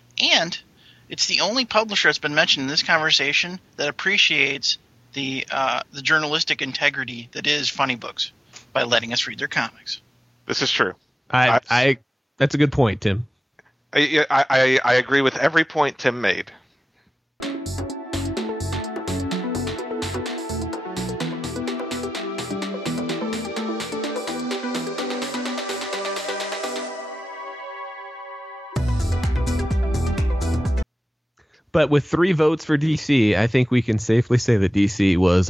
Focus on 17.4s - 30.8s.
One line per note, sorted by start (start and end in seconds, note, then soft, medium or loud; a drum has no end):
17.40 19.05 F#3 medium
17.40 17.66 C#4 loud
17.40 19.05 C#4 medium
17.40 26.50 E4 medium
17.40 21.16 F#4 medium
17.40 19.05 F#4 medium
17.40 17.66 C#5 loud
17.40 21.16 E5 medium
17.40 21.16 A5 medium
17.40 snare medium
17.40 closed hi-hat medium
17.40 riser medium
17.54 17.63 E4 medium
17.66 17.84 F#1 loud
17.66 open hi-hat loud
17.78 18.02 C#4 loud
17.78 17.86 C#4 medium
17.78 22.01 A4 medium
17.78 18.02 C#5 medium
17.78 closed hi-hat medium
17.78 low conga medium
17.83 21.20 F#5 medium
17.89 18.01 C#4 medium
17.89 closed hi-hat medium
18.13 18.31 F#1 medium
18.13 18.29 C#4 medium
18.13 18.18 E4 medium
18.13 18.29 C#5 medium
18.13 snare medium
18.13 open hi-hat loud
18.25 closed hi-hat medium
18.37 18.60 A3 loud
18.37 18.46 F#4 medium
18.37 18.60 A4 medium
18.37 snare medium
18.37 closed hi-hat medium
18.37 low conga medium
18.49 18.60 A4 loud
18.60 18.78 F#1 medium
18.60 open hi-hat loud
18.72 18.96 A3 medium
18.72 18.81 F#4 loud
18.72 18.96 A4 medium
18.72 snare medium
18.72 closed hi-hat medium
18.84 closed hi-hat medium
18.96 19.05 E4 medium
18.96 low conga medium
19.08 19.26 F#1 medium
19.08 19.18 F#3 medium
19.08 19.31 C#4 medium
19.08 19.18 C#4 medium
19.08 19.18 F#4 loud
19.08 19.31 C#5 medium
19.08 snare medium
19.08 open hi-hat loud
19.20 19.28 C#4 medium
19.20 closed hi-hat medium
19.31 20.94 F#3 medium
19.31 20.94 C#4 medium
19.31 19.43 C#4 medium
19.31 20.94 F#4 medium
19.31 snare medium
19.31 closed hi-hat medium
19.43 19.67 B3 medium
19.43 19.67 B4 medium
19.55 19.73 F#1 medium
19.55 19.60 E4 medium
19.55 open hi-hat loud
19.55 low conga medium
19.67 snare medium
19.67 closed hi-hat soft
19.78 20.02 B3 medium
19.78 19.87 F#4 medium
19.78 20.02 B4 loud
19.78 closed hi-hat medium
19.91 20.02 A4 loud
20.02 20.20 F#1 medium
20.02 snare medium
20.02 open hi-hat loud
20.14 20.38 B3 loud
20.14 20.23 F#4 loud
20.14 20.38 B4 loud
20.14 closed hi-hat medium
20.14 low conga medium
20.26 snare medium
20.26 closed hi-hat medium
20.38 20.46 E4 medium
20.38 open hi-hat medium
20.49 20.68 E1 medium
20.49 20.73 A3 loud
20.49 20.73 A4 medium
20.49 open hi-hat loud
20.61 20.72 E4 medium
20.61 closed hi-hat medium
20.73 20.78 A4 medium
20.73 closed hi-hat medium
20.73 low conga medium
20.85 21.09 F#3 medium
20.85 21.09 F#4 loud
20.97 21.15 B1 medium
20.97 21.17 F#3 medium
20.97 21.17 C#4 medium
20.97 21.17 F#4 medium
20.97 21.02 F#4 medium
20.97 snare medium
20.97 open hi-hat loud
21.09 21.17 A4 medium
21.09 closed hi-hat medium
21.20 22.83 E3 medium
21.20 21.44 B3 loud
21.20 22.83 B3 medium
21.20 21.32 D4 medium
21.20 22.83 E4 loud
21.20 28.72 G4 medium
21.20 21.44 B4 loud
21.20 23.07 E5 medium
21.20 24.94 D6 medium
21.20 snare medium
21.20 closed hi-hat medium
21.20 low conga loud
21.32 21.37 B4 medium
21.44 21.62 E1 loud
21.44 21.49 E4 medium
21.44 snare medium
21.44 open hi-hat loud
21.56 21.80 B3 medium
21.56 21.80 B4 medium
21.56 25.60 D5 loud
21.56 closed hi-hat medium
21.67 21.76 G4 medium
21.67 snare medium
21.67 closed hi-hat medium
21.80 21.91 B4 loud
21.80 low conga medium
21.91 22.09 E1 medium
21.91 22.07 B3 medium
21.91 22.07 B4 medium
21.91 snare medium
21.91 open hi-hat loud
22.03 22.12 G4 loud
22.03 closed hi-hat medium
22.15 22.38 G3 medium
22.15 22.38 G4 medium
22.15 snare medium
22.15 closed hi-hat medium
22.27 22.35 E4 medium
22.38 22.56 E1 medium
22.38 26.87 G5 medium
22.38 snare medium
22.38 open hi-hat loud
22.38 low conga loud
22.50 22.74 G3 medium
22.50 22.59 D4 medium
22.50 22.74 G4 medium
22.50 closed hi-hat soft
22.62 22.74 D4 medium
22.62 snare medium
22.62 closed hi-hat medium
22.74 22.79 B4 medium
22.85 23.04 E1 loud
22.85 22.96 E3 medium
22.85 23.09 B3 loud
22.85 22.96 B3 medium
22.85 22.96 E4 loud
22.85 22.91 E4 medium
22.85 23.09 B4 loud
22.85 snare medium
22.85 open hi-hat loud
22.98 closed hi-hat medium
22.98 low conga loud
23.09 24.72 E3 medium
23.09 24.72 B3 medium
23.09 24.72 E4 medium
23.09 23.18 G4 medium
23.09 26.83 D5 medium
23.09 snare medium
23.09 closed hi-hat medium
23.21 23.45 A3 medium
23.21 23.45 A4 medium
23.21 23.32 B4 loud
23.33 23.51 E1 loud
23.33 snare medium
23.33 open hi-hat loud
23.45 23.53 G4 loud
23.45 closed hi-hat medium
23.56 23.80 A3 loud
23.56 23.80 A4 loud
23.56 snare medium
23.56 closed hi-hat medium
23.56 low conga loud
23.69 23.77 E4 medium
23.80 23.98 E1 medium
23.80 snare medium
23.80 open hi-hat loud
23.92 24.16 A3 loud
23.92 24.00 D4 medium
23.92 24.16 A4 loud
23.92 closed hi-hat medium
24.04 24.15 D4 medium
24.04 snare medium
24.04 closed hi-hat medium
24.16 24.21 B4 medium
24.16 open hi-hat medium
24.16 low conga medium
24.27 24.45 E2 medium
24.27 24.51 B3 loud
24.27 24.33 E4 medium
24.27 24.51 B4 medium
24.27 snare medium
24.27 open hi-hat loud
24.39 closed hi-hat medium
24.51 24.60 G4 medium
24.51 snare medium
24.51 closed hi-hat medium
24.63 24.87 B3 medium
24.63 24.74 B4 loud
24.63 24.87 B4 loud
24.75 24.93 E1 loud
24.75 24.85 E3 medium
24.75 24.85 B3 medium
24.75 24.85 E4 loud
24.75 snare medium
24.75 open hi-hat loud
24.75 low conga loud
24.87 24.95 G4 loud
24.87 closed hi-hat medium
24.98 26.61 G3 medium
24.98 25.22 B3 medium
24.98 26.87 D4 medium
24.98 26.61 D4 medium
24.98 26.61 G4 loud
24.98 25.22 B4 loud
24.98 28.72 B5 medium
24.98 snare loud
24.98 closed hi-hat medium
25.10 25.19 G4 medium
25.10 snare medium
25.22 25.40 G1 loud
25.22 snare medium
25.22 open hi-hat loud
25.34 25.57 B3 medium
25.34 25.42 D4 medium
25.34 25.58 B4 loud
25.34 snare medium
25.34 closed hi-hat medium
25.34 low conga medium
25.41 26.87 B4 medium
25.45 25.57 D4 medium
25.45 snare medium
25.45 closed hi-hat medium
25.58 25.63 D5 medium
25.58 snare medium
25.69 25.87 G1 medium
25.69 25.85 B3 medium
25.69 25.74 G4 medium
25.69 25.85 B4 medium
25.69 snare loud
25.69 open hi-hat loud
25.81 snare medium
25.81 closed hi-hat medium
25.92 26.16 G3 loud
25.92 26.16 G4 medium
25.92 26.01 B4 medium
25.92 snare loud
25.92 closed hi-hat medium
25.92 low conga medium
26.05 26.16 D5 loud
26.05 snare medium
26.16 26.34 G1 medium
26.16 snare loud
26.16 open hi-hat loud
26.28 26.52 G3 medium
26.28 26.52 G4 loud
26.28 26.37 B4 loud
26.28 snare medium
26.28 closed hi-hat medium
26.40 snare loud
26.40 closed hi-hat medium
26.52 26.60 G4 medium
26.52 snare medium
26.52 low conga medium
26.63 26.82 G1 medium
26.63 26.74 G3 medium
26.63 26.87 B3 medium
26.63 26.74 D4 medium
26.63 26.74 G4 loud
26.63 26.87 B4 medium
26.63 snare loud
26.63 open hi-hat loud
26.76 26.84 D4 medium
26.76 snare medium
26.76 closed hi-hat medium
26.87 28.74 C#5 medium
28.76 30.83 E2 medium
28.76 30.83 B2 medium
28.76 30.39 E3 medium
28.76 30.39 B3 medium
28.76 29.00 B3 loud
28.76 28.88 D4 medium
28.76 30.39 E4 loud
28.76 30.83 E4 medium
28.76 30.83 G4 medium
28.76 29.00 B4 loud
28.76 28.88 D5 medium
28.76 30.83 E5 medium
28.76 30.63 D6 medium
28.76 kick loud
28.76 closed hi-hat medium
28.76 crash loud
28.76 sub drop medium
28.76 low conga medium
28.76 maracas soft
28.88 28.93 B4 medium
28.88 28.93 B5 medium
28.88 maracas soft
28.97 29.18 E1 loud
28.97 29.05 E4 medium
28.97 30.83 D5 loud
28.97 29.05 E5 medium
28.97 open hi-hat loud
28.97 maracas medium
29.11 29.35 B3 loud
29.11 29.36 B4 medium
29.11 closed hi-hat medium
29.11 maracas soft
29.23 29.32 G4 medium
29.23 29.32 G5 medium
29.23 finger snap loud
29.23 kick loud
29.23 closed hi-hat medium
29.23 maracas soft
29.36 29.46 B4 loud
29.36 29.46 B5 medium
29.36 low conga medium
29.47 29.65 E1 medium
29.47 29.63 B3 medium
29.47 29.63 B4 medium
29.47 open hi-hat loud
29.47 maracas medium
29.59 29.67 G4 loud
29.59 29.67 G5 medium
29.59 closed hi-hat medium
29.59 maracas soft
29.71 29.94 G3 loud
29.71 29.94 G4 medium
29.71 kick loud
29.71 closed hi-hat medium
29.71 maracas soft
29.83 29.91 E4 medium
29.83 29.91 E5 medium
29.94 30.12 E1 loud
29.94 open hi-hat loud
29.94 low conga medium
29.94 maracas medium
30.06 30.30 G3 medium
30.06 30.15 D4 medium
30.06 30.30 G4 loud
30.06 30.15 D5 medium
30.06 closed hi-hat medium
30.06 maracas soft
30.18 30.29 D4 medium
30.18 30.29 D5 medium
30.18 finger snap loud
30.18 kick loud
30.18 closed hi-hat medium
30.18 maracas soft
30.30 30.35 B4 medium
30.30 30.35 B5 medium
30.42 30.60 E1 medium
30.42 30.62 E3 medium
30.42 30.65 B3 medium
30.42 30.62 B3 medium
30.42 30.47 E4 medium
30.42 30.62 E4 medium
30.42 30.65 B4 medium
30.42 30.47 E5 medium
30.42 open hi-hat loud
30.42 maracas medium
30.54 closed hi-hat medium
30.54 low conga medium
30.54 maracas soft
30.65 30.83 E3 medium
30.65 30.83 B3 medium
30.65 30.83 E4 medium
30.65 30.74 G4 medium
30.65 30.74 G5 medium
30.65 30.83 E6 medium
30.65 kick loud
30.65 closed hi-hat medium
30.65 maracas medium
30.77 30.83 A3 loud
30.77 30.83 A4 medium
30.77 30.83 B4 loud
30.77 30.83 B5 medium
30.77 maracas soft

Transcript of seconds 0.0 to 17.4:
and it's the only publisher that's been mentioned in this conversation that appreciates the uh, the journalistic integrity that is Funny Books by letting us read their comics. This is true. I, I- I, that's a good point, Tim. I, I, I- I agree with every point Tim made.